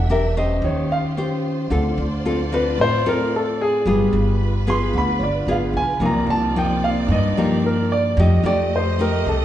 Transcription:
Already playing: E1 E3 D4 G4 E5
0.10 D4 G4 A#4 E5
0.37 C#4 G4 C5 D#5
0.62 D#2 D#3 F4 C5 C#5
0.92 F5
1.17 C#4 G4 C5
1.70 D2 D3 C4 F4 A4 D5
1.97 D2
2.25 C4 F4 A4
2.52 C4 F4 A4 B4
2.78 A1 A2 C5
3.06 C4 F4 A4 A#4
3.36 A4
3.61 G#4
3.85 G1 G3 B3 F4 G#4 B4
4.13 G1
4.67 B3 F4 G#4 C6
4.94 D2 D3
4.98 B5
5.19 G1 C#5
5.23 D5
5.46 G#1 B3 F4 G#4
5.51 F5
5.73 B1 G#5
6.00 C2 C3 F3 A#3 D#4
6.04 A#3 D5 A#5
6.27 C2 A5
6.56 F3 A#3 D#4 G5
6.84 F5
7.08 G2 D#5
7.37 F3 A#3 D#4 G4
7.66 A#4
7.92 D5
8.17 F2 F3 A3 D#4 G4 D#5
8.43 F2 A3 D#4 G4 D5
8.76 C5
8.99 A3 D#4 G4 A#4
9.26 C2 C3 A4

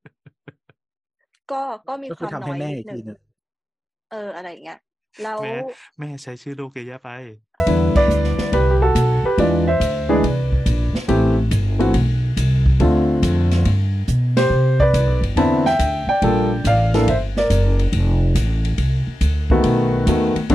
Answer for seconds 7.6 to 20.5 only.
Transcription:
Already playing: B4 E5
7.66 E2 D3 G3 B3 E4, kick, ride
7.95 B4 D5, muted upright bass stroke, kick, crash
8.08 D2, hi-hat pedal
8.24 snare
8.38 muted upright bass stroke, snare
8.52 C2 G4 B4, kick, ride
8.71 G4
8.82 F#4 A4
8.95 B1, kick, hi-hat pedal, ride
9.23 G4 B4, muted upright bass stroke
9.38 E2 E3 G#3 D4 F4 B4 D5, kick, ride
9.68 C5 E5
9.80 D2, kick, hi-hat pedal, ride
10.09 E3 G#3 D4 G#4 B4 D5
10.23 C2, kick, ride
10.52 kick
10.66 A#1, kick, hi-hat pedal, ride
10.93 muted upright bass stroke, snare
11.08 A1 E3 A3 C4 G4, kick, ride
11.51 G1, kick, hi-hat pedal, ride
11.79 E3 A3 C4 F#4, ride
11.94 B1, kick, ride
12.37 C2, kick, hi-hat pedal, ride
12.66 kick
12.80 D2 D3 A3 C4 F4, ride
13.22 F2, kick, hi-hat pedal, ride
13.51 snare, ride
13.65 G2, kick, ride
14.08 B2, hi-hat pedal
14.37 G4 C5, snare, ride
14.50 C3
14.80 B4 D5, kick
14.94 C2, hi-hat pedal, ride
15.07 B1
15.21 G1, ride
15.36 E2 D3 B3 C4 E4 E5 A5, kick, ride
15.66 E5 G5, snare
15.79 D2, kick, hi-hat pedal, ride
16.07 D5 G5, muted upright bass stroke
16.22 A#1 G3 A#3 F4 A4, kick, ride
16.64 A1 D5 F5, kick, hi-hat pedal, ride
16.94 E3 A#3 D4 A4, snare, ride
17.07 G1 C5 E5, kick, ride
17.37 A#4 D5, snare
17.50 F#1, kick, hi-hat pedal, ride
17.79 ride
17.92 F1, kick, ride
18.35 A1, kick, hi-hat pedal, ride
18.65 ride
18.78 C2, kick, ride
19.07 muted upright bass stroke
19.21 D2, kick, hi-hat pedal, ride
19.50 D#3 A3 B3 F#4, kick
19.64 B1, kick, ride
20.07 D#2 D#3 A3 B3 F#4, kick, hi-hat pedal, ride
20.35 muted upright bass stroke, ride
20.49 D2 D3 A3 C4 D4, kick, ride

